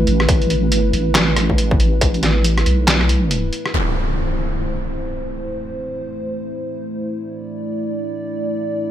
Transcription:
0.00 3.70 A3 medium
0.00 3.70 E4 medium
0.00 3.73 B4 medium
0.07 0.27 A1 loud
0.07 closed hi-hat soft
0.20 cross-stick medium
0.29 0.74 A1 medium
0.29 kick loud
0.29 closed hi-hat medium
0.42 closed hi-hat soft
0.50 closed hi-hat medium
0.72 0.92 G#1 medium
0.72 closed hi-hat medium
0.93 1.78 A1 medium
0.93 closed hi-hat medium
1.15 snare loud
1.15 clap medium
1.15 closed hi-hat medium
1.36 cross-stick medium
1.36 closed hi-hat medium
1.50 kick medium
1.58 closed hi-hat medium
1.71 kick loud
1.80 2.65 A1 loud
1.80 closed hi-hat medium
2.01 kick loud
2.01 closed hi-hat medium
2.14 closed hi-hat soft
2.23 snare medium
2.23 closed hi-hat medium
2.44 closed hi-hat medium
2.58 cross-stick medium
2.58 closed hi-hat soft
2.66 3.51 B1 loud
2.66 closed hi-hat medium
2.88 snare loud
2.88 clap medium
2.88 closed hi-hat medium
3.01 cross-stick medium
3.09 closed hi-hat medium
3.31 closed hi-hat medium
3.53 closed hi-hat medium
3.66 cross-stick medium
3.74 8.91 A3 medium
3.74 8.91 E4 medium
3.74 7.19 C5 medium
3.74 impact medium
7.20 8.91 D5 medium

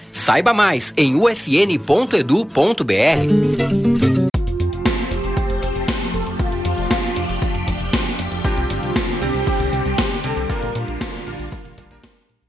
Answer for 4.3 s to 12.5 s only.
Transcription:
4.34 8.41 F3 medium
4.34 8.41 A3 medium
4.34 6.37 C4 medium
4.34 5.14 F4 loud
4.34 10.46 G4 medium
4.34 kick loud
4.34 closed hi-hat medium
4.47 4.57 F1 medium
4.47 closed hi-hat soft
4.60 4.70 F2 medium
4.60 closed hi-hat medium
4.73 4.82 F1 medium
4.73 closed hi-hat soft
4.86 kick loud
4.86 snare loud
4.86 closed hi-hat medium
4.98 closed hi-hat soft
5.11 5.21 F1 medium
5.11 6.17 G4 loud
5.11 closed hi-hat medium
5.24 5.34 F1 medium
5.24 closed hi-hat soft
5.37 kick loud
5.37 closed hi-hat medium
5.50 5.59 F1 medium
5.50 closed hi-hat soft
5.63 5.72 F1 medium
5.63 closed hi-hat medium
5.76 5.85 F1 medium
5.76 closed hi-hat soft
5.88 kick loud
5.88 snare loud
5.88 closed hi-hat medium
6.01 closed hi-hat soft
6.14 6.23 F1 medium
6.14 6.25 A4 loud
6.14 closed hi-hat medium
6.27 6.36 F1 medium
6.27 closed hi-hat soft
6.39 8.43 D4 medium
6.39 6.63 F4 loud
6.39 kick loud
6.39 closed hi-hat medium
6.52 6.62 F1 medium
6.52 closed hi-hat soft
6.65 6.75 F2 medium
6.65 7.64 F4 loud
6.65 closed hi-hat medium
6.78 6.88 F1 medium
6.78 closed hi-hat soft
6.91 kick loud
6.91 snare loud
6.91 closed hi-hat medium
7.03 closed hi-hat soft
7.16 7.26 F1 medium
7.16 closed hi-hat medium
7.29 7.39 F1 medium
7.29 closed hi-hat soft
7.42 kick loud
7.42 closed hi-hat medium
7.55 7.64 F1 medium
7.55 closed hi-hat soft
7.68 7.77 F1 medium
7.68 kick medium
7.68 closed hi-hat medium
7.81 7.90 F1 medium
7.81 closed hi-hat soft
7.93 kick loud
7.93 snare loud
7.93 closed hi-hat medium
8.06 closed hi-hat soft
8.19 8.29 F1 medium
8.19 closed hi-hat medium
8.32 8.41 F1 medium
8.32 closed hi-hat soft
8.44 10.48 D3 medium
8.44 9.18 G3 medium
8.44 12.48 G3 medium
8.44 9.18 C4 medium
8.44 10.48 C4 medium
8.44 9.18 D4 medium
8.44 9.24 F4 loud
8.44 9.18 G4 loud
8.44 kick loud
8.44 closed hi-hat medium
8.57 8.67 C2 medium
8.57 closed hi-hat soft
8.70 8.80 G1 medium
8.70 closed hi-hat medium
8.83 8.93 C2 medium
8.83 closed hi-hat soft
8.96 kick loud
8.96 snare loud
8.96 closed hi-hat medium
9.09 closed hi-hat soft
9.21 9.31 C2 medium
9.21 10.21 G3 medium
9.21 10.21 C4 medium
9.21 10.21 D4 medium
9.21 10.20 G4 loud
9.21 10.21 G4 medium
9.21 closed hi-hat medium
9.34 9.44 C2 medium
9.34 closed hi-hat soft
9.47 kick loud
9.47 closed hi-hat medium
9.60 9.70 C2 medium
9.60 closed hi-hat soft
9.73 9.82 C2 medium
9.73 closed hi-hat medium
9.86 9.95 C2 medium
9.86 closed hi-hat soft
9.98 kick loud
9.98 snare loud
9.98 closed hi-hat medium
10.11 closed hi-hat soft
10.24 10.34 C2 medium
10.24 10.47 G3 medium
10.24 10.47 C4 medium
10.24 10.47 D4 medium
10.24 10.47 G4 loud
10.24 10.50 A4 loud
10.24 closed hi-hat medium
10.37 10.46 C2 medium
10.37 closed hi-hat soft
10.49 12.48 D3 medium
10.49 11.24 G3 medium
10.49 11.24 A#3 medium
10.49 12.48 A#3 medium
10.49 11.24 D4 medium
10.49 11.24 F4 loud
10.49 12.48 F4 loud
10.49 10.76 A#4 loud
10.49 kick loud
10.49 closed hi-hat medium
10.62 10.72 A#1 medium
10.62 closed hi-hat soft
10.75 10.85 A#2 medium
10.75 11.74 F4 loud
10.75 closed hi-hat medium
10.88 10.98 A#1 medium
10.88 closed hi-hat soft
11.01 kick loud
11.01 snare loud
11.01 closed hi-hat medium
11.14 closed hi-hat soft
11.27 11.36 A#1 medium
11.27 11.75 G3 medium
11.27 11.75 A#3 medium
11.27 11.75 D4 medium
11.27 11.75 F4 loud
11.27 closed hi-hat medium
11.39 11.49 A#1 medium
11.39 closed hi-hat soft
11.52 kick loud
11.52 closed hi-hat medium
11.65 11.75 A#1 medium
11.65 closed hi-hat soft
11.78 11.87 A#1 medium
11.78 11.88 G3 medium
11.78 11.88 A#3 medium
11.78 11.88 D4 medium
11.78 11.88 F4 medium
11.78 kick medium
11.78 closed hi-hat medium
11.91 12.00 A#1 medium
11.91 12.48 G3 medium
11.91 12.48 A#3 medium
11.91 12.48 D4 medium
11.91 12.48 A#4 loud
11.91 closed hi-hat soft
12.04 kick loud
12.04 snare loud
12.04 closed hi-hat medium
12.17 closed hi-hat soft
12.29 12.39 A#1 medium
12.29 closed hi-hat medium
12.42 12.48 A#1 medium
12.42 closed hi-hat soft

